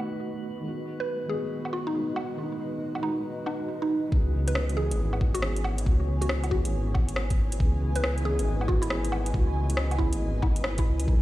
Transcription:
Already playing: felt piano D#3 A3 B3 D#4 F#4, ambient pad A3 F#4 B4 D#5, synth texture B3 B4, synth pluck F#4
0.59 felt piano D#3 G#3, ambient pad G#3 F#4 D#5
0.65 felt piano B3 F#4
1.00 synth pluck B4
1.26 felt piano D#3 G#3, synth pluck G#4
1.31 felt piano B3 F#4
1.65 low woodblock
1.73 synth pluck F#4
1.87 synth pluck D#4
1.93 felt piano D#3 G#3 B3 F#4
2.16 low woodblock
2.34 felt piano D#3 G#3
2.40 felt piano B3 D#4
2.95 low woodblock
2.99 felt piano D#3 G#3, synth pluck D#4
3.04 felt piano B3 F#4
3.46 synth pluck D#4, low woodblock
3.82 synth pluck D#4
4.08 felt piano E3 B3, ambient pad E4 B4 C#5 G#5
4.12 detuned saw bass C#2, felt piano C#4 G#4, kick
4.48 synth pluck B4, closed hi-hat
4.55 cross-stick
4.69 felt piano E3, closed hi-hat
4.76 felt piano B3 C#4, synth pluck G#4
4.81 felt piano G#4
4.91 detuned saw bass G#1, closed hi-hat
5.13 low woodblock
5.21 kick
5.34 synth pluck F#4, closed hi-hat
5.40 felt piano E3 B3 C#4, cross-stick
5.45 felt piano G#4
5.56 closed hi-hat
5.64 low woodblock
5.78 felt piano E3, closed hi-hat
5.85 detuned saw bass C#2, felt piano B3 C#4, kick
5.90 felt piano F#4
6.21 synth pluck F#4, closed hi-hat
6.29 cross-stick
6.44 felt piano E3, closed hi-hat, low woodblock
6.50 felt piano B3 C#4, synth pluck F#4, kick
6.55 felt piano G#4
6.65 detuned saw bass G#1, closed hi-hat
6.94 kick, low woodblock
7.09 closed hi-hat
7.16 cross-stick
7.30 kick, closed hi-hat
7.52 closed hi-hat
7.56 detuned saw bass C#2, felt piano E3 B3, ambient pad D#5, kick
7.62 felt piano C#4 G#4
7.96 synth pluck B4, closed hi-hat
8.04 cross-stick
8.18 closed hi-hat
8.22 felt piano E3 B3, synth pluck G#4
8.27 felt piano C#4 G#4
8.39 detuned saw bass G#1, closed hi-hat
8.61 low woodblock
8.68 synth pluck F#4, kick
8.82 synth pluck E4, closed hi-hat
8.88 felt piano E3 B3 C#4 G#4, cross-stick
9.05 closed hi-hat
9.12 low woodblock
9.26 closed hi-hat
9.31 detuned saw bass C#2, felt piano E3 B3, kick
9.36 felt piano C#4 F#4
9.70 closed hi-hat
9.77 cross-stick
9.91 closed hi-hat, low woodblock
9.96 felt piano E3 B3, synth pluck E4, kick
10.01 felt piano C#4 G#4
10.13 detuned saw bass G#1, closed hi-hat
10.42 synth pluck E4, kick, low woodblock
10.56 closed hi-hat
10.64 cross-stick
10.78 synth pluck E4, kick, closed hi-hat
10.86 detuned saw bass C#2
11.00 closed hi-hat
11.04 felt piano F#3 B3
11.08 detuned saw bass B1, felt piano D#4, ambient pad F#4 F#5, kick
11.12 felt piano A4

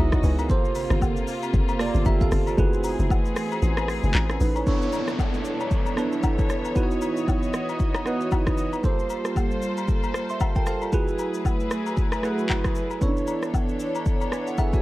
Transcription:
Already playing: log drum bass C#2, string section E3 B3 F#4 D#5, tine electric piano B3 D#4 E4 F#4 C#5 E5
0.00 tine electric piano G#4
0.12 kick, cross-stick, shaker
0.23 log drum bass C#2, tine electric piano B4 G#5, open hi-hat, shaker
0.38 tine electric piano A#4 F#5, high agogo, shaker
0.49 log drum bass G1, string section C3 A#3 C4 F4, tine electric piano A#3 F4 G4 A4 C5, kick, shaker
0.65 shaker
0.75 open hi-hat, high agogo, shaker
0.90 log drum bass G1, cross-stick, shaker
1.02 kick, low woodblock, shaker
1.17 shaker
1.27 open hi-hat, shaker
1.43 high agogo, shaker
1.54 log drum bass F#1, kick, shaker
1.69 high agogo, shaker
1.79 tine electric piano A#3 F4 G4 A4 D5, cross-stick, open hi-hat, shaker
1.95 log drum bass G1, shaker
2.05 log drum bass G1, tine electric piano G4 E5, kick, high agogo, shaker
2.21 tine electric piano A4 F5, kick, shaker
2.32 log drum bass G1, cross-stick, open hi-hat, shaker
2.47 tine electric piano F4 D5, high agogo, shaker
2.57 log drum bass F#1, string section E3 B3 G#4, tine electric piano A3 E4 F#4 G#4 B4, kick, shaker
2.73 shaker
2.84 open hi-hat, high agogo, shaker
2.99 log drum bass F#1, shaker
3.10 kick, low woodblock, shaker
3.25 shaker
3.36 cross-stick, open hi-hat, shaker
3.52 high agogo, shaker
3.62 log drum bass A1, shaker
3.77 cross-stick, high agogo, shaker
3.88 cross-stick, open hi-hat, shaker
4.03 log drum bass F#1, shaker
4.14 log drum bass A1, clap, high agogo, shaker
4.30 tine electric piano C#4 A4, cross-stick, shaker
4.40 log drum bass A1, tine electric piano D#4 B4, open hi-hat, shaker
4.56 tine electric piano E4 C#5, high agogo, shaker
4.66 string section E3 B3 D4 A4 C#5, tine electric piano B3 D4 E4 A4 C#5, kick, downlifter, shaker
4.82 shaker
4.93 high agogo, shaker
5.08 cross-stick, shaker
5.19 kick, low woodblock, shaker
5.34 shaker
5.45 shaker
5.60 high agogo, shaker
5.71 kick, shaker
5.86 high agogo, shaker
5.96 tine electric piano B3 D4 E4 A4 B4, cross-stick, shaker
6.12 shaker
6.23 kick, high agogo, low woodblock, shaker
6.38 kick, shaker
6.49 cross-stick, shaker
6.64 high agogo, shaker
6.75 tine electric piano B3 D#4 E4 F#4 B4, string section F#4 D#5, kick, shaker
6.83 tine electric piano C#5
6.91 shaker
7.01 high agogo, shaker
7.17 shaker
7.28 kick, low woodblock, shaker
7.43 shaker
7.54 cross-stick, shaker
7.69 high agogo, shaker
7.80 kick, shaker
7.95 cross-stick, high agogo, shaker
8.05 tine electric piano B3 D#4 E4 F#4 B4, cross-stick, shaker
8.21 shaker
8.32 kick, high agogo, low woodblock, shaker
8.47 kick, cross-stick, shaker
8.58 shaker
8.73 high agogo, shaker
8.83 string section G3 A#3 F4 A4 C5, tine electric piano A#3 F4 G4 A4 C5, kick, shaker
8.99 shaker
9.10 high agogo, shaker
9.25 cross-stick, shaker
9.36 kick, low woodblock, shaker
9.51 shaker
9.62 shaker
9.78 high agogo, shaker
9.88 kick, shaker
10.03 high agogo, shaker
10.14 cross-stick, shaker
10.29 tine electric piano E5 C6, shaker
10.40 tine electric piano C5 A5, kick, high agogo, low woodblock, shaker
10.56 tine electric piano A#4 G5, kick, shaker
10.66 tine electric piano A4 F5, cross-stick, shaker
10.82 tine electric piano F4 D5, high agogo, shaker
10.92 string section F#3 A3 E4 G#4 B4, tine electric piano A3 E4 F#4 G#4 B4, kick, shaker
11.08 shaker
11.19 high agogo, shaker
11.34 shaker
11.45 kick, low woodblock, shaker
11.60 shaker
11.71 cross-stick, shaker
11.86 high agogo, shaker
11.97 kick, shaker
12.12 cross-stick, high agogo, shaker
12.22 tine electric piano A3 E4 F#4 G#4 B4, cross-stick, shaker
12.38 shaker
12.49 kick, clap, high agogo, low woodblock, shaker
12.64 kick, cross-stick, shaker
12.75 shaker
12.91 high agogo, shaker
13.01 string section E3 B3 D4 A4 C#5, tine electric piano B3 C#4 E4 A4 C#5, kick, shaker
13.07 tine electric piano D4
13.17 shaker
13.27 high agogo, shaker
13.43 cross-stick, shaker
13.54 kick, low woodblock, shaker
13.69 shaker
13.80 shaker
13.95 high agogo, shaker
14.06 kick, shaker
14.21 high agogo, shaker
14.32 tine electric piano B4 G#5, cross-stick, shaker
14.47 tine electric piano A4 F#5, shaker
14.58 tine electric piano G#4 E5, kick, high agogo, low woodblock, shaker
14.73 tine electric piano F#4 D5, kick, shaker

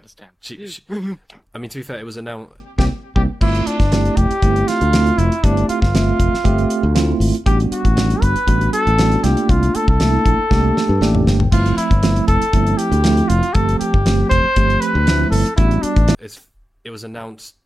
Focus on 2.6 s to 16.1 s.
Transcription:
2.78 fingered electric bass C2, tine electric piano G3 A#3 C4, trumpet G4, kick, snare
3.15 fingered electric bass C2, tine electric piano G3 A#3 C4, trumpet G4, kick
3.41 fingered electric bass G1, tine electric piano A3 C4 E4 F4, trumpet E4, kick, crash
3.55 closed hi-hat
3.67 trumpet D4, muted fingered electric bass stroke, closed hi-hat
3.80 fingered electric bass G1, kick, snare, closed hi-hat
3.92 tine electric piano A3 C4 E4 G4, snare, closed hi-hat
4.05 closed hi-hat
4.16 fingered electric bass F1, trumpet G4, kick, closed hi-hat
4.31 muted fingered electric bass stroke, closed hi-hat
4.42 fingered electric bass G1, tine electric piano A3 C4 E4 G4, kick, closed hi-hat
4.56 closed hi-hat
4.68 trumpet F4, snare, closed hi-hat
4.81 fingered electric bass D2, closed hi-hat
4.93 tine electric piano A3 C4 E4 F4, snare, closed hi-hat
5.06 closed hi-hat
5.18 fingered electric bass F1, trumpet E4, closed hi-hat
5.32 closed hi-hat
5.43 fingered electric bass G1, tine electric piano A3 C4 E4 G4, trumpet D4, kick, closed hi-hat
5.57 closed hi-hat
5.69 trumpet F4, muted fingered electric bass stroke, closed hi-hat
5.82 fingered electric bass G1, trumpet F4, kick, snare
5.94 tine electric piano A3 C4 F4 E5, snare, closed hi-hat
6.19 fingered electric bass F1, kick, closed hi-hat
6.33 muted fingered electric bass stroke, snare
6.44 fingered electric bass G1, tine electric piano A3 C4 G4 E5, kick, closed hi-hat
6.58 closed hi-hat
6.70 closed hi-hat
6.83 fingered electric bass D2
6.95 tine electric piano A3 C4 E4 F4, snare, closed hi-hat
7.20 fingered electric bass G#1, open hi-hat
7.35 closed hi-hat
7.46 fingered electric bass A1, tine electric piano G3 B3 D4 F#4, trumpet G4, kick, closed hi-hat
7.60 closed hi-hat
7.71 trumpet F#4, muted fingered electric bass stroke, closed hi-hat
7.85 fingered electric bass A1, kick, closed hi-hat
7.96 tine electric piano G3 B3 D4 F#4, snare, closed hi-hat
8.10 closed hi-hat
8.21 fingered electric bass G1, trumpet B4, kick, closed hi-hat
8.36 muted fingered electric bass stroke, closed hi-hat
8.47 fingered electric bass A1, tine electric piano G3 B3 D4 F#4, kick, closed hi-hat
8.61 closed hi-hat
8.73 trumpet A4, closed hi-hat
8.87 fingered electric bass A1, closed hi-hat
8.99 tine electric piano G3 B3 D4 F#4, snare, closed hi-hat
9.12 closed hi-hat
9.23 fingered electric bass C2, tine electric piano A3 A#3 D4 F4, trumpet G4, snare, closed hi-hat
9.37 closed hi-hat
9.49 fingered electric bass C2, trumpet F4, kick, closed hi-hat
9.63 closed hi-hat
9.75 trumpet A4, muted fingered electric bass stroke, closed hi-hat
9.88 fingered electric bass C2, trumpet A4, kick
10.00 tine electric piano A3 A#3 D4 E4, snare, closed hi-hat
10.25 fingered electric bass A#1, kick, closed hi-hat
10.39 muted fingered electric bass stroke
10.51 fingered electric bass C2, tine electric piano A3 A#3 D4 G4, kick, snare
10.77 snare
10.89 fingered electric bass G2
11.01 fingered electric bass A1, tine electric piano A3 A#3 D4 G4 D5, snare
11.15 mid tom
11.27 fingered electric bass G1, tine electric piano G5, snare
11.40 floor tom
11.52 fingered electric bass G1, tine electric piano F3 A3 C4 E4, trumpet F4, kick, closed hi-hat, crash
11.66 closed hi-hat
11.77 trumpet E4, muted fingered electric bass stroke, closed hi-hat
11.91 fingered electric bass G1, kick, closed hi-hat
12.03 tine electric piano F3 A3 C4 E4, snare, closed hi-hat
12.16 closed hi-hat
12.27 fingered electric bass F1, trumpet A4, kick, closed hi-hat
12.41 muted fingered electric bass stroke, closed hi-hat
12.53 fingered electric bass G1, tine electric piano F3 A3 C4 E4, kick, closed hi-hat
12.67 closed hi-hat
12.78 trumpet G4, closed hi-hat
12.92 fingered electric bass D2, closed hi-hat
13.04 tine electric piano F3 A3 C4 E4, snare, closed hi-hat
13.17 closed hi-hat
13.28 fingered electric bass F1, trumpet F4, closed hi-hat
13.43 closed hi-hat
13.54 fingered electric bass G1, tine electric piano F3 A3 C4 G4, trumpet A4, kick, closed hi-hat
13.69 closed hi-hat
13.79 trumpet G4, muted fingered electric bass stroke, closed hi-hat
13.94 fingered electric bass G1, kick
14.06 tine electric piano F3 A3 C4 G4, snare, closed hi-hat
14.29 fingered electric bass F1, trumpet C5, kick, closed hi-hat
14.44 muted fingered electric bass stroke
14.56 fingered electric bass G1, tine electric piano F3 A3 C4 G4, kick, closed hi-hat
14.70 closed hi-hat
14.80 trumpet B4, closed hi-hat
14.95 fingered electric bass D2
15.07 tine electric piano F3 A3 C4 E4, snare, closed hi-hat
15.30 fingered electric bass G1, trumpet A4, open hi-hat
15.46 closed hi-hat
15.56 fingered electric bass A1, tine electric piano G3 B3 D4 F#4, trumpet E4, kick, closed hi-hat
15.71 closed hi-hat
15.82 trumpet D4, muted fingered electric bass stroke, closed hi-hat
15.96 fingered electric bass A1, kick, closed hi-hat
16.08 tine electric piano G3 B3 D4 E4, snare, closed hi-hat

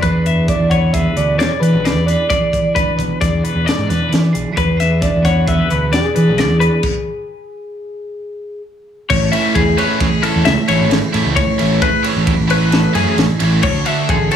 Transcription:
0.03 fingered electric bass E2, clean electric guitar E3 B3 D4 B4, kick, closed hi-hat
0.07 clean electric guitar G#4
0.26 clean electric guitar G#4 E5, closed hi-hat
0.48 clean electric guitar D4 D5, kick, closed hi-hat
0.60 fingered electric bass E2
0.70 clean electric guitar B3 C#5 F#5, kick, closed hi-hat
0.93 clean electric guitar G#4 B4 E5, kick, closed hi-hat
1.16 fingered electric bass D2, clean electric guitar B2 D5, closed hi-hat
1.38 fingered electric bass E2, clean electric guitar G#4 C#5 D5, snare, closed hi-hat
1.60 fingered electric bass E3, clean electric guitar D4 B4, closed hi-hat
1.74 fingered electric bass B1
1.83 clean electric guitar E3 G#4 D5, snare, closed hi-hat
1.95 fingered electric bass E2
2.06 clean electric guitar G#4 B4 D5, snare, closed hi-hat
2.29 clean electric guitar E3 G#4 D5, kick, closed hi-hat
2.52 clean electric guitar G#4, kick, closed hi-hat
2.75 clean electric guitar D4 B4, kick, closed hi-hat
2.98 fingered electric bass B1, clean electric guitar B3, kick, closed hi-hat
3.20 fingered electric bass E2, clean electric guitar G#4 D5, kick, snare, closed hi-hat
3.43 clean electric guitar B2 B4, closed hi-hat
3.55 fingered electric bass E2
3.65 clean electric guitar D5, closed hi-hat
3.69 snare
3.78 fingered electric bass G#2
3.87 fingered electric bass E2, clean electric guitar D4 B4, closed hi-hat
3.91 snare
4.08 clean electric guitar E3 D5
4.13 fingered electric bass E3, snare, closed hi-hat
4.33 fingered electric bass B1, clean electric guitar G#4, closed hi-hat
4.52 clean electric guitar E3 G#4
4.57 fingered electric bass E2, clean electric guitar B4, kick, closed hi-hat
4.77 clean electric guitar G#4 E5, snare, closed hi-hat
5.01 clean electric guitar D4 D5, kick, snare, closed hi-hat
5.15 fingered electric bass E2
5.23 clean electric guitar B3 C#5 F#5, kick, snare, closed hi-hat
5.47 clean electric guitar G#4 B4 E5, kick, closed hi-hat
5.68 fingered electric bass D2, clean electric guitar B2 B4, closed hi-hat
5.92 fingered electric bass E2, clean electric guitar D4 G#4 D5, snare, closed hi-hat
6.15 fingered electric bass E3, clean electric guitar D4 B4, closed hi-hat
6.28 fingered electric bass B1
6.38 clean electric guitar E3 D4 D5, snare, closed hi-hat
6.49 fingered electric bass E2
6.60 clean electric guitar D4 B4, closed hi-hat
6.83 kick, crash
9.10 fingered electric bass A1, clean electric guitar A2 C#5, kick, crash
9.32 overdriven electric guitar E3 A3 C#4 E4, clean electric guitar E4 E5, ride
9.55 fingered electric bass E2, clean electric guitar G#4, kick, ride
9.78 overdriven electric guitar E3 A3 C#4 E4, clean electric guitar B4 C#5, ride
10.00 clean electric guitar E3 G#4, kick, snare, ride
10.22 overdriven electric guitar E3 A3 C#4 E4, clean electric guitar E4 A4, ride
10.35 fingered electric bass E2
10.45 fingered electric bass C#2, clean electric guitar A3 E5, snare, ride
10.68 fingered electric bass A1, overdriven electric guitar E3 A3 C#4 E4, clean electric guitar G#4 C#5, snare, ride
10.81 fingered electric bass G#1
10.90 clean electric guitar A2, snare, ride
11.13 fingered electric bass A2, overdriven electric guitar E3 A3 C#4 E4, clean electric guitar E4, snare, ride
11.25 fingered electric bass C#2
11.36 clean electric guitar A2 C#5, kick, ride
11.58 fingered electric bass A1, overdriven electric guitar E3 A3 C#4 E4, clean electric guitar E4, ride
11.82 clean electric guitar G#4 B4, kick, ride
12.03 overdriven electric guitar E3 A3 C#4 E4, clean electric guitar C#5, ride
12.16 fingered electric bass A1
12.27 clean electric guitar E3, kick, ride
12.38 fingered electric bass A1
12.48 overdriven electric guitar E3 A3 C#4 E4, clean electric guitar B4, ride
12.52 clean electric guitar E4
12.72 clean electric guitar A3, snare, ride
12.94 fingered electric bass F#2, overdriven electric guitar E3 A3 C#4 E4, clean electric guitar G#4, ride
13.18 fingered electric bass A1, clean electric guitar A2, snare, ride
13.40 fingered electric bass A1, overdriven electric guitar E3 A3 C#4 E4, clean electric guitar E4, ride
13.63 fingered electric bass D2, clean electric guitar D3 C#5, kick, crash
13.85 overdriven electric guitar D3 A3 D4 F#4, clean electric guitar F#4 E5, ride
14.09 fingered electric bass A1, clean electric guitar G#4 A4, kick, ride
14.31 overdriven electric guitar D3 A3 D4 F#4, clean electric guitar A4, ride

